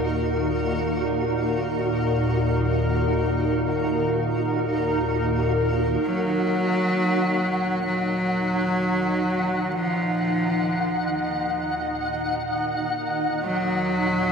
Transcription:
Already playing: D#2 A#2 D#4 F#4 A#4 F5
6.01 D#2 A#2 F#3 D#4 F#5
6.75 F#5
7.86 F#3
9.29 D#5
9.71 F3
13.43 F#3

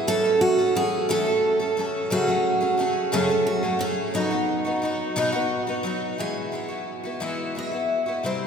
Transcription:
0.07 E3 A3 C#4 A4
0.24 A3 C#4 A4
0.41 F#4
0.59 A3 C#4 A4
0.75 E3 A3 C#4 G#4
1.09 E3 A3 C#4 A4
1.26 A3 C#4 A4
1.60 A3 C#4 A4
1.77 E3 A3 C#4 A4
2.10 F#2 C#3 F#3 A3 C#4 F#4 G#4
2.27 F#3 A3 C#4 G#4
2.61 F#3 A3 C#4 G#4
2.77 F#3 A3 C#4 G#4
3.12 F#2 C#3 F#3 A3 C#4 G#4 A4
3.29 F#3 A3 C#4 G#4
3.47 F#4
3.63 F#3 A3 C#4 G#4
3.79 F#3 A3 C#4 G#4
4.14 B2 F#3 B3 D#4 F#4
4.31 B3 D#4 F#4
4.65 B3 D#4 F#4
4.82 F#3 B3 D#4 F#4
5.16 B2 F#3 B3 D#4 F#4
5.32 B3 D#4 F#4
5.67 B3 D#4 F#4
5.83 F#3 B3 D#4 F#4
6.18 E3 G#3 B3 E4 F#4 G#5
6.52 G#3 B3 E4 F#4
6.68 B3 E4 F#4
7.04 B3 E4 F#4
7.20 E3 G#3 B3 E4 F#4
7.55 G#3 B3 E4 F#4 E5
7.71 B3 E4 F#4
8.06 B3 E4 F#4 D#5
8.23 C3 E3 G3 C4 E4 C5

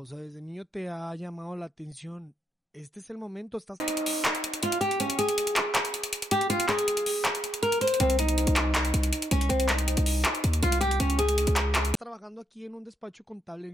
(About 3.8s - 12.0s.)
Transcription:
Already playing: D#4, downlifter
3.88 closed hi-hat
3.97 closed hi-hat
4.06 open hi-hat
4.25 clap, closed hi-hat
4.35 closed hi-hat
4.44 closed hi-hat
4.54 closed hi-hat
4.63 F4, closed hi-hat
4.72 closed hi-hat
4.81 G4, closed hi-hat
4.91 closed hi-hat
5.00 C#4, closed hi-hat
5.10 closed hi-hat
5.18 G#4, closed hi-hat
5.29 closed hi-hat
5.38 closed hi-hat
5.47 closed hi-hat
5.56 clap, closed hi-hat
5.75 clap, closed hi-hat
5.85 closed hi-hat
5.94 closed hi-hat
6.03 closed hi-hat
6.13 closed hi-hat
6.22 closed hi-hat
6.31 G4, closed hi-hat
6.41 closed hi-hat
6.50 F4, closed hi-hat
6.60 closed hi-hat
6.69 G#4, clap, closed hi-hat
6.79 closed hi-hat
6.88 closed hi-hat
6.97 closed hi-hat
7.06 open hi-hat
7.25 clap, closed hi-hat
7.35 closed hi-hat
7.44 closed hi-hat
7.54 closed hi-hat
7.63 A#4, closed hi-hat
7.72 closed hi-hat
7.81 C5, closed hi-hat
7.87 closed hi-hat
7.94 closed hi-hat
8.00 C2 C4, closed hi-hat
8.10 closed hi-hat
8.19 D#4, closed hi-hat
8.29 closed hi-hat
8.38 closed hi-hat
8.47 C2, closed hi-hat
8.56 clap, closed hi-hat
8.75 clap, closed hi-hat
8.85 closed hi-hat
8.94 C2, closed hi-hat
9.03 closed hi-hat
9.13 closed hi-hat
9.22 closed hi-hat
9.31 C2 C#4, closed hi-hat
9.41 closed hi-hat
9.49 C2 C4, closed hi-hat
9.60 closed hi-hat
9.69 D#4, clap, closed hi-hat
9.79 closed hi-hat
9.88 closed hi-hat
9.97 C2, closed hi-hat
10.06 open hi-hat
10.25 clap, closed hi-hat
10.35 closed hi-hat
10.44 D#2, closed hi-hat
10.53 closed hi-hat
10.63 C2 F4, closed hi-hat
10.72 closed hi-hat
10.81 G4, closed hi-hat
10.91 closed hi-hat
11.00 C#2 C#4, closed hi-hat
11.10 closed hi-hat
11.19 G#4, closed hi-hat
11.29 closed hi-hat
11.38 closed hi-hat
11.47 C#2, closed hi-hat
11.56 clap, closed hi-hat
11.75 clap, closed hi-hat
11.85 closed hi-hat

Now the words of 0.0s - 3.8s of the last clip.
O sea, desde niño te ha llamado la atención. Este es el momento, estás